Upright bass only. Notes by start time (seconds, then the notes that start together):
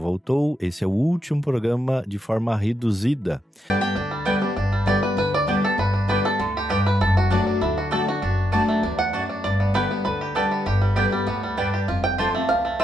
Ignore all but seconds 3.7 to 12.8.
3.95 D2
4.57 G1
5.18 D2
5.78 G1
6.39 D2
7.00 F#1
7.62 D2
8.22 F#1
8.83 D2
9.44 G1
10.06 D2
10.66 G1
11.27 D2
11.88 F1
12.49 C2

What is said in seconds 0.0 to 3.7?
voltou. Esse é o último programa de forma reduzida.